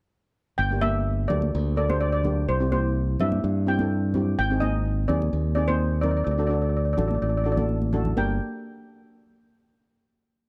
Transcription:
0.58 G1 G5
0.71 A#3 D4 G4
0.81 A#3 D4 G4 E5, high conga
1.28 D2 A#3 D4 G4 D5, low conga
1.42 high conga
1.55 D2
1.76 A#3 D4 A4 D5
1.89 A#3 D4 G4 C5, high conga
2.01 D5
2.12 D5
2.24 A#3 D4 G4, low conga
2.48 C2 C5
2.60 C4 E4 G4
2.72 C4 E4 G4 C5, high conga
3.20 G2 C4 E4 G4 E5, low conga
3.32 high conga
3.44 G2
3.67 C4 E4 G4 G5
3.79 C4 E4 A4, high conga
4.14 C4 E4 G4, low conga
4.39 G#1 G5
4.50 C4 D#4 G#4
4.60 C4 D#4 G#4 D#5, high conga
5.08 D#2 C4 D#4 G#4 D5, low conga
5.22 high conga
5.33 D#2
5.55 C4 D#4 G#4 D5
5.68 C4 D#4 G#4 C5, high conga
6.01 C4 D#4 A#4 D5, low conga
6.11 D5
6.17 D5
6.24 D2 D5
6.31 D5
6.38 D4 F#4 A4 D5
6.47 D4 F#4 A4 D5
6.54 D5
6.62 D5
6.69 D5
6.77 D5
6.85 D5
6.93 D4 D5
6.97 A1 F#4 A4 D5, low conga
7.08 D5, high conga
7.15 D5
7.22 A1 D5
7.29 D5
7.37 D5
7.44 D4 F#4 A4 D5
7.52 D5
7.57 D4 F#4 A4, high conga, low conga
7.69 high conga
7.82 high conga
7.93 D4 F#4 A4, low conga
8.05 low conga
8.17 G1 D4 G4 A#4 G5, high conga

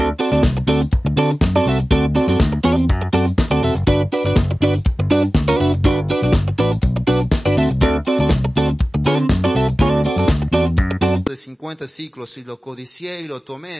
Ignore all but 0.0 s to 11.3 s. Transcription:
Already playing: D2
0.18 C4 F#4 A4 D5, open hi-hat
0.32 D2 C4 F#4 A4 D5, snare, closed hi-hat
0.43 C2, muted clean electric guitar stroke, kick, snare, closed hi-hat
0.57 muted clean electric guitar stroke
0.67 D2 C4 F#4 A4 D5, open hi-hat
0.82 muted clean electric guitar stroke, closed hi-hat
0.91 kick, closed hi-hat
1.05 D2, muted clean electric guitar stroke
1.16 D3 C4 F#4 A4 D5, open hi-hat
1.31 muted clean electric guitar stroke, closed hi-hat
1.41 F#2, muted clean electric guitar stroke, kick, snare, closed hi-hat
1.56 C4 F#4 A4 D5
1.66 C2 C4 F#4 A4 E5, open hi-hat
1.79 closed hi-hat
1.91 D2 C4 F#4 A4 D5, kick, closed hi-hat
2.15 C4 F#4 A4 D5, open hi-hat
2.27 F#2 C4 F#4 A4 D5, snare, closed hi-hat
2.40 D2, muted clean electric guitar stroke, kick, snare, closed hi-hat
2.52 muted clean electric guitar stroke
2.64 E2 C4 F#4 A4 D5, open hi-hat
2.77 muted clean electric guitar stroke, closed hi-hat
2.89 F#2, kick, closed hi-hat
3.01 muted clean electric guitar stroke
3.13 F#2 C4 F#4 A4 D5, open hi-hat
3.27 muted clean electric guitar stroke, closed hi-hat
3.38 muted clean electric guitar stroke, kick, snare, closed hi-hat
3.50 D2 C4 F#4 A4 D5
3.62 E1 C4 F#4 A4 E5, open hi-hat
3.75 F#1, muted clean electric guitar stroke, closed hi-hat
3.87 G1 D4 F#4 B4 D5, kick, closed hi-hat
4.12 D4 F#4 B4 D5, open hi-hat
4.24 G1 D4 F#4 B4 D5, snare, closed hi-hat
4.36 F#1, muted clean electric guitar stroke, kick, snare, closed hi-hat
4.51 muted clean electric guitar stroke
4.61 G1 D4 F#4 B4 D5, open hi-hat
4.75 muted clean electric guitar stroke, closed hi-hat
4.85 kick, closed hi-hat
4.99 G1, muted clean electric guitar stroke
5.10 G2 D4 F#4 B4 D5, open hi-hat
5.24 muted clean electric guitar stroke, closed hi-hat
5.35 D2, muted clean electric guitar stroke, kick, snare, closed hi-hat
5.48 D4 F#4 B4 D5
5.60 F#1 D4 F#4 B4 E5, open hi-hat
5.73 muted clean electric guitar stroke, closed hi-hat
5.84 G1 D4 F#4 B4 D5, kick, closed hi-hat
6.09 D4 F#4 B4 D5, open hi-hat
6.22 B1 D4 F#4 B4 D5, snare, closed hi-hat
6.33 G1, muted clean electric guitar stroke, kick, snare, closed hi-hat
6.48 muted clean electric guitar stroke
6.58 A1 D4 F#4 B4 D5, open hi-hat
6.71 muted clean electric guitar stroke, closed hi-hat
6.82 B1, kick, closed hi-hat
6.96 muted clean electric guitar stroke
7.07 B1 D4 F#4 B4 D5, open hi-hat
7.20 muted clean electric guitar stroke, closed hi-hat
7.31 muted clean electric guitar stroke, kick, snare, closed hi-hat
7.45 G1 D4 F#4 B4 D5
7.57 D2 C4 F#4 A4 E5, open hi-hat
7.69 C2, muted clean electric guitar stroke, closed hi-hat
7.81 D2 C4 F#4 A4 D5, kick, closed hi-hat
8.05 C4 F#4 A4 D5, open hi-hat
8.18 D2 C4 F#4 A4 D5, closed hi-hat
8.29 C2, muted clean electric guitar stroke, kick, snare, closed hi-hat
8.45 muted clean electric guitar stroke
8.55 D2 C4 F#4 A4 D5, open hi-hat
8.68 muted clean electric guitar stroke, closed hi-hat
8.79 kick, closed hi-hat
8.94 D2, muted clean electric guitar stroke
9.04 D3 C4 F#4 A4 D5, open hi-hat
9.19 muted clean electric guitar stroke, closed hi-hat
9.29 F#2, muted clean electric guitar stroke, kick, snare, closed hi-hat
9.44 C4 F#4 A4 D5
9.55 C2 C4 F#4 A4 E5, open hi-hat
9.67 muted clean electric guitar stroke, closed hi-hat
9.79 D2 C4 F#4 A4 D5, kick, closed hi-hat
10.04 C4 F#4 A4 D5, open hi-hat
10.16 F#2 C4 F#4 A4 D5, closed hi-hat
10.28 D2, muted clean electric guitar stroke, kick, snare, closed hi-hat
10.42 muted clean electric guitar stroke
10.51 E2 C4 F#4 A4 D5, open hi-hat
10.66 muted clean electric guitar stroke, closed hi-hat
10.77 F#2, kick, closed hi-hat
10.91 muted clean electric guitar stroke
11.01 F#2 C4 F#4 A4 D5, open hi-hat
11.15 muted clean electric guitar stroke, closed hi-hat

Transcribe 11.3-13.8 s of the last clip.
de cincuenta ciclos y lo codicié y lo tomé.